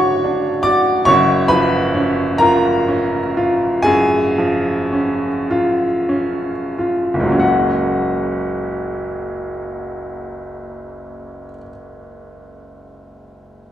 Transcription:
Already playing: D3 F#3 D4 F#4 C#5 D5 C#6 D6
0.24 D4
0.63 F#4 D5 D6
1.05 F#1 F#2 C#5 C#6
1.48 F3 B4 B5
1.94 C#4
2.38 F4 A#4 A#5
2.88 C#4
3.37 F4
3.82 F#2 G#4 G#5
4.38 F3
4.93 C#4
5.51 F4
6.09 C#4
6.78 F4
7.14 F#1
7.19 C#2
7.24 F#3
7.28 A#3 C#4
7.38 F#4 F#5

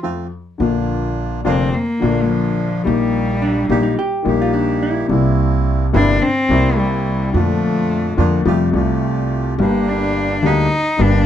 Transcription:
0.02 F2 F3 A3 C4 F4
0.58 A#1 A#2 D3 F3 A#3 D4 F4
1.44 F1 F2 D3 F3 A#3 C4 D4 F4
1.74 A#3
2.00 A#1 A#2 D3 F3 A#3 D4 F4
2.29 F3
2.83 A#1 A#2 D#3 G3 A#3 D#4 G4
3.42 D4
3.69 A#1 A#2 D#3 G3 A#3 D#4 G4
3.83 D#4
3.99 G4
4.23 A#1 A#2 D#3 G3 A#3 D#4
4.27 G4
4.42 F4
4.54 D4
4.83 E4
5.08 C2 C3 G3 A#3 C4 E4
5.12 E4
5.93 G1 G2 C3 G3 A#3 C4 D4 E4
6.22 C4
6.48 C2 C3 G3 A#3 C4 E4
6.53 E4
6.79 G3
7.32 F2 A#2 D3 F3 A3 D4 F4
7.37 F4
8.17 F2 D3 F3 A#3 D4 F4
8.45 F2 C3 F3 G3 A3 F4 G4
8.72 C2 C3 G3 A3 F4 G4
9.57 G1 G2 D3 G3 A#3 D4 G4
9.63 A#3
9.89 D4
10.42 D2 D3 G3 A#3 D4 G4
10.47 D#4
10.97 G1 G2 D3 G3 A#3 D4 G4
11.01 D4

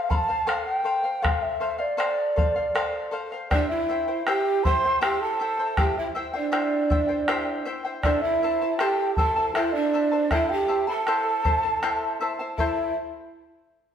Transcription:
Already playing: F5
0.10 A4 C5 F5 B5, bombo low
0.15 A5
0.29 C5 F5
0.47 A4 C5 F5, bombo rim
0.66 G5
0.84 A4 C5 F5
1.04 C5 F5
1.22 A4 C5 F5, bombo rim, bombo low
1.42 E5
1.60 A4 C5 F5, bombo rim
1.78 C5 D5 F5
1.97 A4 C5 F5, bombo rim
2.18 bombo rim
2.36 A4 C5 F5, bombo rim, bombo low
2.56 C5 F5
2.75 A4 C5 F5, bombo rim
3.11 A4 C5 F5
3.32 C5 F5, bombo rim
3.50 D4 E4 G4 C5 D5 E5 G5, bombo rim, bombo low
3.68 E4 E5
3.89 E4 C5 E5 G5
4.08 E4 C5 G5
4.26 E4 G4 C5 E5 G5, bombo rim
4.64 E4 C5 E5 G5 C6, bombo low
4.84 E4 C5 G5
5.01 E4 G4 C5 E5 G5, bombo rim
5.21 A4 A5
5.40 E4 C5 E5 G5
5.59 E4 C5 G5
5.77 E4 G4 C5 E5 G5, bombo rim, bombo low
5.97 E4 E5
6.15 E4 C5 E5 G5
6.33 D4 E4 C5 D5 G5
6.52 E4 G4 C5 E5 G5, bombo rim
6.90 E4 C5 E5 G5, bombo low
7.08 E4 C5 G5
7.28 E4 G4 C5 E5 G5, bombo rim
7.65 E4 C5 E5 G5
7.85 E4 C5 G5
8.03 D4 E4 A4 C5 D5 E5 A5, bombo rim, bombo low
8.21 E4 E5
8.43 E4 C5 E5 A5
8.62 E4 C5 A5
8.78 E4 G4 A4 C5 E5 G5 A5, bombo rim
9.15 E4 A4 C5 E5 A5, bombo low
9.20 A5
9.36 E4 C5 A5
9.54 E4 A4 C5 E5 A5, bombo rim
9.73 D4 D5
9.94 E4 C5 E5 A5
10.12 E4 C5 A5
10.31 E4 A4 C5 E5 A5, bombo rim, bombo low
10.50 G4 G5
10.68 E4 C5 E5 A5
10.87 E4 A4 C5 A5 B5
10.93 A5
11.07 E4 A4 C5 E5 A5, bombo rim
11.45 E4 C5 E5 A5, bombo rim, bombo low
11.63 E4 C5 A5
11.82 E4 A4 C5 E5 A5, bombo rim
12.01 bombo rim
12.21 E4 C5 E5 A5
12.39 E4 C5 A5
12.58 E4 A4 C5 E5 A5, bombo low

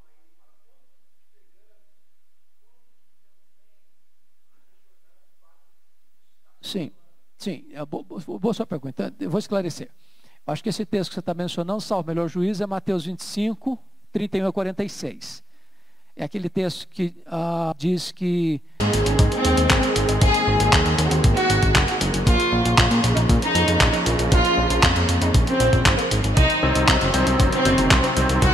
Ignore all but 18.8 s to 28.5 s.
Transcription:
Already playing: D#3 G#3 A#3 C4 D#4 G#4
18.81 G#2, closed hi-hat
18.93 G#1, closed hi-hat
19.06 G#1 C#4, closed hi-hat
19.19 G#2, kick, closed hi-hat
19.32 C4, closed hi-hat
19.45 D#2, closed hi-hat
19.57 D#2, closed hi-hat
19.70 G#1, kick, clap, closed hi-hat
19.83 C4, closed hi-hat
19.96 G#1, closed hi-hat
20.09 G#1, closed hi-hat
20.22 G#1 G#4, kick, closed hi-hat
20.34 closed hi-hat
20.47 G#1
20.60 G#1, closed hi-hat
20.73 D#2 G#4, kick, clap, closed hi-hat
20.86 D#2, closed hi-hat
20.98 D#2, closed hi-hat
21.11 D#2 F#4, closed hi-hat
21.24 G#1, kick, closed hi-hat
21.37 F#4, closed hi-hat
21.50 G#1, closed hi-hat
21.63 G#1, kick, closed hi-hat
21.75 F#1, kick, clap, closed hi-hat
21.88 F#4, closed hi-hat
22.01 F#1, closed hi-hat
22.14 F#1, closed hi-hat
22.27 A#1 C#3 F3 F4, kick, closed hi-hat
22.40 closed hi-hat
22.52 A#1
22.65 A#1, closed hi-hat
22.78 A#1 F4, kick, clap, closed hi-hat
22.91 A#2, closed hi-hat
23.04 A#1, closed hi-hat
23.17 A#1 D#4, closed hi-hat
23.29 A#2, kick, closed hi-hat
23.42 D#4, closed hi-hat
23.55 F2, closed hi-hat
23.68 F2, closed hi-hat
23.81 A#1, kick, clap, closed hi-hat
23.94 D#4, closed hi-hat
24.06 A#1, closed hi-hat
24.19 A#1, closed hi-hat
24.32 A#1 F4, kick, closed hi-hat
24.45 closed hi-hat
24.57 A#1
24.70 A#1, closed hi-hat
24.83 F2 F4, kick, clap, closed hi-hat
24.96 F2, closed hi-hat
25.09 F2, closed hi-hat
25.22 F2 D#4, closed hi-hat
25.34 A#1, kick, closed hi-hat
25.47 C4, closed hi-hat
25.60 A#1, closed hi-hat
25.73 A#1, kick, closed hi-hat
25.86 G#1, kick, clap, closed hi-hat
25.98 A#3, closed hi-hat
26.11 G#1, closed hi-hat
26.24 G#1, closed hi-hat
26.37 C2 D#3 F#3 C4 D#4, kick, closed hi-hat
26.50 closed hi-hat
26.63 C2 C3 F#3 C4 D#4 C5
26.75 C2, closed hi-hat
26.88 C2 D#4, kick, clap, closed hi-hat
27.01 F#1, closed hi-hat
27.14 C2 C3 F#3 C4 D#4 C5, closed hi-hat
27.27 C2 C#4, closed hi-hat
27.40 F#1, kick, closed hi-hat
27.52 C4, closed hi-hat
27.65 F#1 C3 F#3 C4 D#4 C5, closed hi-hat
27.78 F#1, closed hi-hat
27.91 C2, kick, clap, closed hi-hat
28.04 C4, closed hi-hat
28.16 C2 C3 F#3 C4 D#4 C5, closed hi-hat
28.29 C2, closed hi-hat
28.42 C2 F#4, kick, closed hi-hat

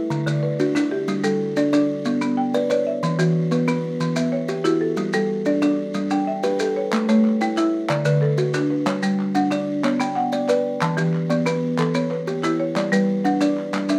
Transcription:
Already playing: E4 E5
0.10 D3, maracas
0.26 D3 D5, maracas
0.43 B4
0.60 D4 F#4, maracas
0.75 D4 E4 F#4, maracas
0.91 G4
1.08 G3, maracas
1.24 G3 A4, maracas
1.57 D4 D5, maracas
1.73 D4 D5, maracas
2.05 B3, maracas
2.21 B3, maracas
2.37 G5
2.54 B4 D5, maracas
2.70 B4 C#5 D5, maracas
2.87 E5
3.03 E3, maracas
3.19 E3 F#4, maracas
3.51 B3 B4, maracas
3.68 B3 B4, maracas
4.00 E3, maracas
4.16 B3 E5, maracas
4.32 C#5
4.48 G4, maracas
4.64 E4 F#4 G4, maracas
4.81 A4
4.97 G3, maracas
5.13 G3 A4, maracas
5.45 D4 D5, maracas
5.62 D4 D5, maracas
5.94 G3, maracas
6.10 D4 G5, maracas
6.27 E5
6.43 G4 B4, maracas
6.59 G4 A4 B4, maracas
6.76 C#5
6.92 A3, clap, maracas
7.09 A3 C#5, maracas
7.25 clap
7.41 E4 G5, maracas
7.57 E4 E5, clap, maracas
7.89 D3 D5, clap, maracas
8.05 D3 B4, maracas
8.22 A4, clap
8.38 F#4, maracas
8.54 D4 F#4, clap, maracas
8.70 B4
8.86 G3 C#5, clap, maracas
9.03 G3, maracas
9.19 clap
9.35 D4 F#5, maracas
9.51 D4 D5, clap, maracas
9.84 B3 C#5, clap, maracas
10.00 B3 G5, maracas
10.16 F#5, clap
10.32 D5, maracas
10.48 B4 D5, clap, maracas
10.81 E3 A5, clap, maracas
10.97 E3 G4, maracas
11.14 clap
11.30 B3 D5, maracas
11.46 B3 B4, clap, maracas
11.78 E3 A4, clap, maracas
11.95 B3 C#5, maracas
12.11 B4, clap
12.27 G4, maracas
12.43 E4 G4, clap, maracas
12.60 C#5
12.76 G3 D5, clap, maracas
12.92 G3 B4, maracas
13.24 D4 F#5, maracas
13.41 D4 D5, maracas
13.58 clap
13.73 G3, clap, maracas
13.89 D4 E5, clap, maracas

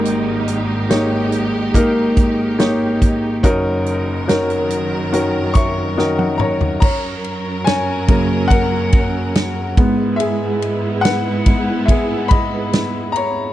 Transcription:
Already playing: G#1 G#2 G#3 A#3 D#4 F#4 G4 A#4 D#5
0.05 closed hi-hat
0.48 closed hi-hat
0.89 A#3 D#4 G4 C#5, snare, closed hi-hat
1.32 closed hi-hat
1.74 A#3 D#4 G4 A#4, kick, closed hi-hat
2.17 kick, closed hi-hat
2.58 A#3 D#4 G4 C#5, snare, closed hi-hat
3.02 kick, closed hi-hat
3.43 F#1 F#2 D#3 F#3 C#4 D#4 F#4 A#4, kick, closed hi-hat
3.86 closed hi-hat
4.27 C#4 D#4 F#4 A#4, snare, closed hi-hat
4.50 closed hi-hat
4.70 closed hi-hat
5.12 D#3 C#4 F#4 A#4, closed hi-hat
5.54 C#5 E5 C#6, kick, closed hi-hat
5.97 D#3 C#4 F#4 A#4 D#5, snare
6.18 F#5, high tom
6.39 C#5 A#5, mid tom
6.61 floor tom
6.80 F#2 F#3 C#4 A#4 C#5 A#5, kick, crash
7.24 ride
7.64 C#5 G#5, snare, ride
8.08 F#2 C#3 A#3, kick, ride
8.48 A#4 F#5, kick, ride
8.92 kick, ride
9.35 snare, ride
9.77 G#2 G#3 B3 E4, kick, ride
10.16 G#4 E5, ride
10.62 ride
11.01 F#5, snare, ride
11.05 B4
11.46 G#2 G#3 B3, kick, ride
11.86 G#4 E5, kick, ride
12.28 D#5 B5, kick, ride
12.73 snare, ride
13.12 A#5, ride
13.17 C#5

